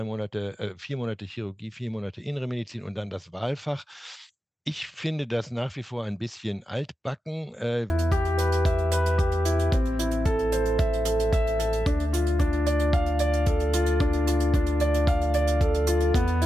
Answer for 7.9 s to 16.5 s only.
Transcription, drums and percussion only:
7.99 closed hi-hat
8.12 kick, closed hi-hat
8.25 closed hi-hat
8.38 closed hi-hat
8.52 closed hi-hat
8.65 kick, closed hi-hat
8.78 closed hi-hat
8.92 closed hi-hat
9.06 closed hi-hat
9.19 kick, closed hi-hat
9.32 closed hi-hat
9.45 closed hi-hat
9.59 closed hi-hat
9.72 kick, closed hi-hat
9.85 closed hi-hat
9.99 closed hi-hat
10.11 closed hi-hat
10.25 kick, closed hi-hat
10.39 closed hi-hat
10.52 closed hi-hat
10.65 closed hi-hat
10.79 kick, closed hi-hat
10.93 closed hi-hat
11.05 closed hi-hat
11.20 closed hi-hat
11.33 kick, closed hi-hat
11.47 closed hi-hat
11.60 closed hi-hat
11.73 closed hi-hat
11.86 kick, closed hi-hat
12.00 closed hi-hat
12.14 closed hi-hat
12.27 closed hi-hat
12.39 kick, closed hi-hat
12.53 closed hi-hat
12.66 closed hi-hat
12.79 closed hi-hat
12.93 kick, closed hi-hat
13.06 closed hi-hat
13.19 closed hi-hat
13.34 closed hi-hat
13.46 kick, closed hi-hat
13.60 closed hi-hat
13.73 closed hi-hat
13.86 closed hi-hat
14.00 kick, closed hi-hat
14.13 closed hi-hat
14.27 closed hi-hat
14.40 closed hi-hat
14.54 kick, closed hi-hat
14.66 closed hi-hat
14.80 closed hi-hat
14.94 closed hi-hat
15.07 kick, closed hi-hat
15.21 closed hi-hat
15.34 closed hi-hat
15.47 closed hi-hat
15.61 kick, closed hi-hat
15.74 closed hi-hat
15.87 closed hi-hat
16.00 closed hi-hat
16.14 kick, closed hi-hat
16.27 closed hi-hat
16.42 closed hi-hat

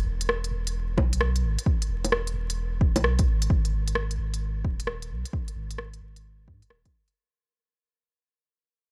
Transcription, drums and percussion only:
0.21 closed hi-hat
0.29 cross-stick
0.44 closed hi-hat
0.67 closed hi-hat
0.97 kick, low bongo
1.13 closed hi-hat
1.21 cross-stick
1.36 closed hi-hat
1.59 closed hi-hat
1.66 kick
1.82 closed hi-hat
2.05 closed hi-hat, low bongo
2.12 cross-stick
2.27 closed hi-hat
2.50 closed hi-hat
2.81 kick
2.96 closed hi-hat, low bongo
3.04 cross-stick
3.19 kick, closed hi-hat
3.42 closed hi-hat
3.50 kick
3.65 closed hi-hat
3.88 closed hi-hat
3.95 cross-stick
4.11 closed hi-hat
4.34 closed hi-hat
4.64 kick
4.80 closed hi-hat
4.87 cross-stick
5.02 closed hi-hat
5.25 closed hi-hat
5.33 kick
5.48 closed hi-hat
5.71 closed hi-hat
5.78 cross-stick
5.94 closed hi-hat
6.16 closed hi-hat
6.48 kick
6.62 closed hi-hat
6.70 cross-stick
6.85 kick, closed hi-hat
7.08 closed hi-hat

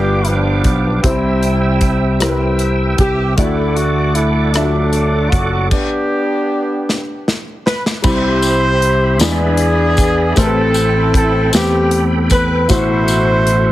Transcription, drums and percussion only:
0.25 closed hi-hat
0.64 kick, closed hi-hat
1.04 kick, closed hi-hat
1.43 closed hi-hat
1.81 kick, closed hi-hat
2.20 cross-stick, closed hi-hat
2.59 closed hi-hat
2.98 kick, closed hi-hat
3.38 kick, closed hi-hat
3.77 closed hi-hat
4.15 closed hi-hat
4.54 cross-stick, closed hi-hat
4.93 closed hi-hat
5.32 kick, closed hi-hat
5.71 kick, crash
6.89 snare
7.28 snare
7.67 snare
7.86 snare
8.04 kick, crash, tambourine
8.42 closed hi-hat, tambourine
8.82 closed hi-hat
9.20 snare, closed hi-hat, tambourine
9.57 closed hi-hat
9.97 kick, closed hi-hat, tambourine
10.36 kick, closed hi-hat, tambourine
10.74 closed hi-hat, tambourine
11.14 kick, closed hi-hat
11.53 snare, closed hi-hat, tambourine
11.91 closed hi-hat
12.30 kick, closed hi-hat, tambourine
12.69 kick, closed hi-hat, tambourine
13.08 closed hi-hat, tambourine
13.47 closed hi-hat

